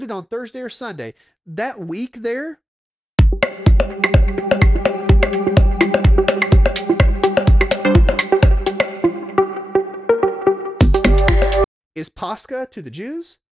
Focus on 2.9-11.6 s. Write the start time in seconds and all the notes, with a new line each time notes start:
3.19 G3 G4, kick
3.32 G4
3.43 percussion blips
3.66 F4, kick
3.80 percussion blips
3.90 closed hi-hat
4.04 G4, percussion blips
4.14 kick, percussion blips
4.38 G4, closed hi-hat
4.51 percussion blips
4.62 kick, percussion blips
4.75 F4
4.85 closed hi-hat, percussion blips
5.09 G4, kick
5.23 percussion blips
5.33 closed hi-hat
5.47 G4
5.57 kick, percussion blips
5.81 F4, closed hi-hat, percussion blips
5.94 percussion blips
6.04 kick
6.18 G4
6.28 closed hi-hat, percussion blips
6.42 percussion blips
6.52 G4, kick
6.66 percussion blips
6.76 closed hi-hat
6.89 F4
7.00 kick, percussion blips
7.24 G4, closed hi-hat
7.37 percussion blips
7.47 kick
7.61 G4, percussion blips
7.71 closed hi-hat, percussion blips
7.85 G3 D4 C5
7.95 F4, kick
8.09 percussion blips
8.19 closed hi-hat, percussion blips
8.32 G4
8.43 kick, percussion blips
8.66 G4, closed hi-hat
8.80 percussion blips
9.04 F4
9.38 G4
9.75 G4
10.09 A#4
10.23 G4
10.47 G4
10.81 G1 G4, kick, shaker
10.91 G4 D5, closed hi-hat, shaker
11.04 G1, closed hi-hat, percussion blips
11.18 closed hi-hat
11.28 F4, finger snap, kick, shaker
11.42 percussion blips, shaker
11.52 closed hi-hat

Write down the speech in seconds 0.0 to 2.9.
it on Thursday or Sunday, that week there